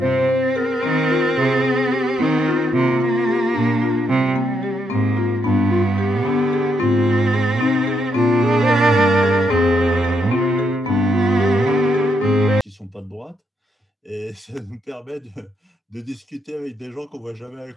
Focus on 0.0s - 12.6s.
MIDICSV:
0, 0, Header, 1, 5, 480
1, 0, Start_track
1, 0, Tempo, 542005
1, 12, Time_signature, 5, 3, 24, 8
1, 11166, End_track
2, 0, Start_track
2, 0, Title_t, "Clarinet"
2, 0, Program_c, 0, 71
2, 16, Note_on_c, 0, 72, 90
2, 498, Note_on_c, 0, 70, 81
2, 511, Note_off_c, 0, 72, 0
2, 1219, Note_on_c, 0, 68, 82
2, 1233, Note_off_c, 0, 70, 0
2, 1692, Note_off_c, 0, 68, 0
2, 1697, Note_on_c, 0, 67, 74
2, 1948, Note_on_c, 0, 63, 74
2, 1961, Note_off_c, 0, 67, 0
2, 2416, Note_on_c, 0, 65, 81
2, 2429, Note_off_c, 0, 63, 0
2, 3141, Note_on_c, 0, 62, 76
2, 3155, Note_off_c, 0, 65, 0
2, 3621, Note_on_c, 0, 60, 68
2, 3635, Note_off_c, 0, 62, 0
2, 4340, Note_off_c, 0, 60, 0
2, 4826, Note_on_c, 0, 62, 73
2, 5046, Note_off_c, 0, 62, 0
2, 5058, Note_on_c, 0, 65, 79
2, 5166, Note_off_c, 0, 65, 0
2, 5299, Note_on_c, 0, 67, 88
2, 6017, Note_on_c, 0, 65, 81
2, 6030, Note_off_c, 0, 67, 0
2, 6497, Note_off_c, 0, 65, 0
2, 6739, Note_on_c, 0, 63, 69
2, 7073, Note_off_c, 0, 63, 0
2, 7224, Note_on_c, 0, 65, 83
2, 7470, Note_on_c, 0, 68, 84
2, 7483, Note_off_c, 0, 65, 0
2, 7642, Note_on_c, 0, 72, 71
2, 7655, Note_off_c, 0, 68, 0
2, 7706, Note_on_c, 0, 70, 102
2, 7720, Note_off_c, 0, 72, 0
2, 8416, Note_on_c, 0, 68, 81
2, 8430, Note_off_c, 0, 70, 0
2, 8896, Note_off_c, 0, 68, 0
2, 9139, Note_on_c, 0, 65, 74
2, 9472, Note_off_c, 0, 65, 0
2, 9619, Note_on_c, 0, 62, 70
2, 9860, Note_on_c, 0, 65, 73
2, 9873, Note_off_c, 0, 62, 0
2, 10092, Note_on_c, 0, 67, 88
2, 10105, Note_off_c, 0, 65, 0
2, 10814, Note_on_c, 0, 68, 92
2, 10827, Note_off_c, 0, 67, 0
2, 11057, Note_on_c, 0, 72, 93
2, 11070, Note_off_c, 0, 68, 0
2, 11166, Note_off_c, 0, 72, 0
2, 11166, End_track
3, 0, Start_track
3, 0, Title_t, "Marimba"
3, 0, Program_c, 1, 12
3, 254, Note_on_c, 1, 60, 57
3, 414, Note_off_c, 1, 60, 0
3, 492, Note_on_c, 1, 68, 60
3, 653, Note_off_c, 1, 68, 0
3, 733, Note_on_c, 1, 60, 62
3, 894, Note_off_c, 1, 60, 0
3, 976, Note_on_c, 1, 65, 67
3, 1136, Note_off_c, 1, 65, 0
3, 1455, Note_on_c, 1, 60, 64
3, 1615, Note_off_c, 1, 60, 0
3, 1699, Note_on_c, 1, 68, 57
3, 1858, Note_off_c, 1, 68, 0
3, 1938, Note_on_c, 1, 60, 62
3, 2098, Note_off_c, 1, 60, 0
3, 2183, Note_on_c, 1, 65, 67
3, 2341, Note_off_c, 1, 65, 0
3, 2660, Note_on_c, 1, 58, 60
3, 2820, Note_off_c, 1, 58, 0
3, 2900, Note_on_c, 1, 67, 61
3, 3059, Note_off_c, 1, 67, 0
3, 3142, Note_on_c, 1, 58, 63
3, 3301, Note_off_c, 1, 58, 0
3, 3383, Note_on_c, 1, 65, 62
3, 3541, Note_off_c, 1, 65, 0
3, 3860, Note_on_c, 1, 58, 63
3, 4019, Note_off_c, 1, 58, 0
3, 4100, Note_on_c, 1, 67, 59
3, 4260, Note_off_c, 1, 67, 0
3, 4339, Note_on_c, 1, 60, 66
3, 4499, Note_off_c, 1, 60, 0
3, 4578, Note_on_c, 1, 65, 62
3, 4738, Note_off_c, 1, 65, 0
3, 4820, Note_on_c, 1, 59, 72
3, 5140, Note_off_c, 1, 59, 0
3, 5297, Note_on_c, 1, 67, 59
3, 5458, Note_off_c, 1, 67, 0
3, 5535, Note_on_c, 1, 59, 69
3, 5696, Note_off_c, 1, 59, 0
3, 5784, Note_on_c, 1, 68, 67
3, 5942, Note_off_c, 1, 68, 0
3, 6020, Note_on_c, 1, 60, 74
3, 6340, Note_off_c, 1, 60, 0
3, 6498, Note_on_c, 1, 68, 64
3, 6658, Note_off_c, 1, 68, 0
3, 6735, Note_on_c, 1, 60, 72
3, 6896, Note_off_c, 1, 60, 0
3, 6973, Note_on_c, 1, 68, 69
3, 7134, Note_off_c, 1, 68, 0
3, 7212, Note_on_c, 1, 60, 76
3, 7534, Note_off_c, 1, 60, 0
3, 7697, Note_on_c, 1, 70, 66
3, 7857, Note_off_c, 1, 70, 0
3, 7930, Note_on_c, 1, 58, 71
3, 8093, Note_off_c, 1, 58, 0
3, 8173, Note_on_c, 1, 68, 69
3, 8335, Note_off_c, 1, 68, 0
3, 8416, Note_on_c, 1, 60, 78
3, 8736, Note_off_c, 1, 60, 0
3, 8894, Note_on_c, 1, 68, 62
3, 9055, Note_off_c, 1, 68, 0
3, 9135, Note_on_c, 1, 60, 65
3, 9295, Note_off_c, 1, 60, 0
3, 9375, Note_on_c, 1, 68, 67
3, 9536, Note_off_c, 1, 68, 0
3, 9618, Note_on_c, 1, 59, 76
3, 9938, Note_off_c, 1, 59, 0
3, 10097, Note_on_c, 1, 67, 62
3, 10257, Note_off_c, 1, 67, 0
3, 10336, Note_on_c, 1, 59, 65
3, 10496, Note_off_c, 1, 59, 0
3, 10578, Note_on_c, 1, 68, 68
3, 10737, Note_off_c, 1, 68, 0
3, 10816, Note_on_c, 1, 60, 75
3, 11136, Note_off_c, 1, 60, 0
3, 11166, End_track
4, 0, Start_track
4, 0, Title_t, "Cello"
4, 0, Program_c, 2, 42
4, 17, Note_on_c, 2, 60, 85
4, 2413, Note_on_c, 2, 58, 84
4, 2427, Note_off_c, 2, 60, 0
4, 3620, Note_on_c, 2, 55, 67
4, 3633, Note_off_c, 2, 58, 0
4, 4339, Note_on_c, 2, 58, 62
4, 4352, Note_off_c, 2, 55, 0
4, 4814, Note_off_c, 2, 58, 0
4, 4819, Note_on_c, 2, 59, 72
4, 6015, Note_on_c, 2, 60, 82
4, 6029, Note_off_c, 2, 59, 0
4, 7208, Note_off_c, 2, 60, 0
4, 7213, Note_on_c, 2, 62, 101
4, 8412, Note_on_c, 2, 60, 81
4, 8425, Note_off_c, 2, 62, 0
4, 9373, Note_off_c, 2, 60, 0
4, 9615, Note_on_c, 2, 59, 88
4, 10779, Note_off_c, 2, 59, 0
4, 10818, Note_on_c, 2, 60, 91
4, 11166, Note_off_c, 2, 60, 0
4, 11166, End_track
5, 0, Start_track
5, 0, Title_t, "Cello"
5, 0, Program_c, 3, 42
5, 15, Note_on_c, 3, 48, 82
5, 201, Note_off_c, 3, 48, 0
5, 738, Note_on_c, 3, 51, 84
5, 1110, Note_off_c, 3, 51, 0
5, 1212, Note_on_c, 3, 48, 91
5, 1400, Note_off_c, 3, 48, 0
5, 1939, Note_on_c, 3, 51, 91
5, 2311, Note_off_c, 3, 51, 0
5, 2417, Note_on_c, 3, 48, 94
5, 2603, Note_off_c, 3, 48, 0
5, 3141, Note_on_c, 3, 46, 81
5, 3512, Note_off_c, 3, 46, 0
5, 3622, Note_on_c, 3, 48, 93
5, 3807, Note_off_c, 3, 48, 0
5, 4341, Note_on_c, 3, 44, 78
5, 4712, Note_off_c, 3, 44, 0
5, 4823, Note_on_c, 3, 43, 89
5, 5539, Note_on_c, 3, 50, 79
5, 5552, Note_off_c, 3, 43, 0
5, 5911, Note_off_c, 3, 50, 0
5, 6017, Note_on_c, 3, 44, 87
5, 6732, Note_on_c, 3, 48, 83
5, 6745, Note_off_c, 3, 44, 0
5, 7107, Note_off_c, 3, 48, 0
5, 7212, Note_on_c, 3, 46, 92
5, 7935, Note_on_c, 3, 43, 83
5, 7948, Note_off_c, 3, 46, 0
5, 8308, Note_off_c, 3, 43, 0
5, 8411, Note_on_c, 3, 41, 92
5, 9131, Note_on_c, 3, 48, 83
5, 9144, Note_off_c, 3, 41, 0
5, 9505, Note_off_c, 3, 48, 0
5, 9617, Note_on_c, 3, 43, 89
5, 10330, Note_on_c, 3, 50, 79
5, 10343, Note_off_c, 3, 43, 0
5, 10704, Note_off_c, 3, 50, 0
5, 10815, Note_on_c, 3, 44, 93
5, 11166, Note_off_c, 3, 44, 0
5, 11166, End_track
0, 0, End_of_file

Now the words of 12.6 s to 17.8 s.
qui ne sont pas de droite. Et ça nous permet de, discuter avec des gens qu'on ne voit jamais.